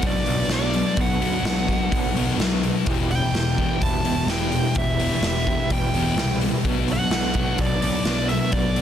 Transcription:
0.02 B1 B2 F#3 B3 D4 F#4, kick, open hi-hat
0.07 D5
0.25 B1 B2 F#3 B3 D4 F#4, open hi-hat
0.49 B1 B2 F#3 B3 D4 F#4, snare, open hi-hat
0.54 D5
0.74 B2 F#3, open hi-hat
0.96 B1 B2 F#3 B3 D4 F#4, kick, open hi-hat
1.01 F#5
1.20 B2 F#3 B3 D4 F#4, open hi-hat
1.43 B1 B2 F#3 B3 D4 F#4, snare, open hi-hat
1.67 B2 F#3 B3 D4 F#4, kick, open hi-hat
1.91 B1 B2 F#3 B3 D4 F#4, kick, open hi-hat
2.14 B1 B2 F#3 B3 D4 F#4, open hi-hat
2.19 B3
2.38 B1 B2 F#3 B3 D4 F#4, snare, open hi-hat
2.63 B2 F#3, open hi-hat
2.85 E1 E2 B2 E3 G3 E4 G4, kick, open hi-hat
3.10 E2 B2 E3 G3 E4 G4 G5, open hi-hat
3.33 E1 E2 B2 E3 G3 E4 G4, snare, open hi-hat
3.57 E2 B2 E3 G3 E4 G4, kick, open hi-hat
3.80 E1 E2 B2 E3 G3 E4 G4 A5, kick, open hi-hat
4.04 E1 E2 B2 E3 G3 E4 G4, open hi-hat
4.28 E1 E2 B2 E3 G3 E4 G4 G5, snare, open hi-hat
4.52 E2 B2, open hi-hat
4.75 E1 E2 B2 E3 G3 E4 E5, kick, open hi-hat
4.79 G4
4.99 E2 B2 E3 G3 E4 G4, open hi-hat
5.03 E3
5.22 E1 E2 B2 E3 G3 E4, snare, open hi-hat
5.26 G4 E5
5.46 E2 B2 E3 G3 E4 G4, kick, open hi-hat
5.69 E1 E2 B2 E3 G3 E4 G4 G5, kick, open hi-hat
5.93 E1 E2 B2 E3 G3 E4 G4, open hi-hat
5.97 E3
6.16 C2 E2 B2 E3 G3 E4 G4, snare, open hi-hat
6.41 E2 B2, open hi-hat
6.64 B1 B2 F#3 B3 D4 F#4, kick, open hi-hat
6.88 B2 F#3 B3 D4 F#4, open hi-hat
6.93 F#5
7.11 B1 B2 F#3 B3 D4 F#4, snare, open hi-hat
7.34 B2 F#3 B3 D4 F#4, kick, open hi-hat
7.39 B3
7.58 B1 B2 F#3 B3 D4 F#4 D5, kick, open hi-hat
7.81 B1 B2 F#3 B3 D4 F#4 D5, open hi-hat
8.05 B1 B2 F#3 B3 D4 F#4, snare, open hi-hat
8.28 B2 F#3 E5, open hi-hat
8.51 B1 B2 F#3 B3 D4 F#4 D5, kick, open hi-hat
8.75 B2 F#3 B3 D4 F#4, open hi-hat

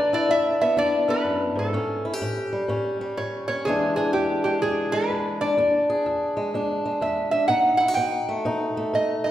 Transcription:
Already playing: E2 D4 D5
0.13 E4 D5
0.29 E2 E5
0.61 B3 E5
0.77 E2 D4 D5
1.08 B3 B4
1.25 F#2
1.56 G#2 A4
1.73 A2 C#4
2.05 E4
2.13 G4
2.22 A2
2.53 G3
2.68 A2 C#4
3.01 G3
3.17 A2 C#5
3.48 C#4 C#5
3.65 E2 E3 G#3 D4 G#4
3.96 D4 G#4
4.13 E2 G4
4.44 G#3 G4
4.62 E2 D4 G#4
4.92 G#3 B4
5.10 E2
5.41 D4 D5
5.57 E2 D4
5.90 G#4
6.06 E2
6.37 G#3
6.54 E2 D4
6.86 G#3
7.01 E2 E5
7.31 D4 E5
7.48 B2 D#4 F#5
7.77 E4 F#5
7.88 F#4
7.94 B2 G5
8.29 A3
8.45 B2 D#4
8.77 A3
8.94 B2 D#5
9.24 D#4 D#5

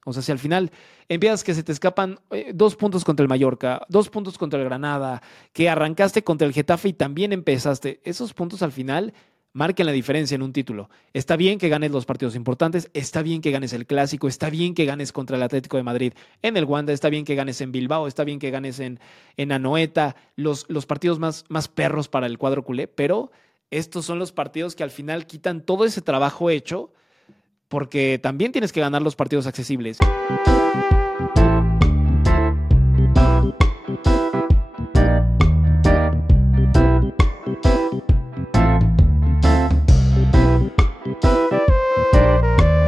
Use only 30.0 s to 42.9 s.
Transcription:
30.01 G4, kick, cross-stick
30.29 C3 G3
30.45 B3 C4 E4 G4 B4 E5, kick, open hi-hat
30.74 C3 G3
30.91 kick
31.19 F2 C3
31.36 A1 F3 A3 E4 A4 C5 E5, kick, closed hi-hat
31.81 D2, kick, cross-stick
32.09 F2 C3
32.25 F3 A3 E4 A4 C5 E5, kick, closed hi-hat
32.71 C2, kick
32.98 C3 G3
33.15 B1 B3 C4 E4 G4 B4 E5, kick, open hi-hat
33.43 C3 G3
33.60 kick, cross-stick
33.88 C3 G3
34.04 B3 C4 E4 G4 B4 E5, kick, open hi-hat
34.33 C3 G3 E4 G4 B4 E5
34.50 kick
34.78 D#2 A#2
34.95 A#1 G3 A#3 D4 D#4 G4 D5, kick, closed hi-hat
35.40 D#2, kick, cross-stick
35.67 D#2 A#2
35.84 G3 A#3 D4 D#4 G4 D5, kick, closed hi-hat
36.13 D#2 A#2
36.30 C2, kick
36.57 C3 G3
36.74 B1 B3 C4 E4 G4 B4 E5, kick, closed hi-hat
37.02 C3 G3
37.19 kick, cross-stick
37.47 C3 G3
37.63 B3 C4 E4 G4 B4 E5, kick, open hi-hat
37.92 C3 G3
38.09 kick, high tom
38.37 F2 C3
38.54 A1 F3 A3 C4 E4 F4 A4 E5, closed hi-hat, mid tom
38.81 mid tom
38.99 D2, kick, mid tom
39.27 F2 C3
39.43 F3 A3 C4 E4 F4 A4 E5, floor tom, open hi-hat
39.71 F2 C3, floor tom
39.88 C2, kick, crash
40.16 C3 G3
40.33 B1 B3 C4 E4 G4 B4 E5, kick, open hi-hat
40.61 C3 G3
40.78 kick, cross-stick
41.05 C3 G3
41.22 B3 C4 E4 G4 B4 E5, kick, open hi-hat
41.51 C3 G3 E4 G4 B4 D5 E5
41.68 C5, kick
41.96 D#2 A#2
42.13 A#1 G3 D4 D#4 G4 A#4 D5, kick, closed hi-hat
42.42 A#4
42.58 D#2 D5, kick, cross-stick

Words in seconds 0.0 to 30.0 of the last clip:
O sea, si al final empiezas que se te escapan eh, dos puntos contra el Mallorca, dos puntos contra el Granada, que arrancaste contra el Getafe y también empezaste, esos puntos al final marquen la diferencia en un título. Está bien que ganes los partidos importantes, está bien que ganes el clásico, está bien que ganes contra el Atlético de Madrid en el Wanda, está bien que ganes en Bilbao, está bien que ganes en, en Anoeta, los, los partidos más, más perros para el cuadro culé, pero estos son los partidos que al final quitan todo ese trabajo hecho porque también tienes que ganar los partidos accesibles.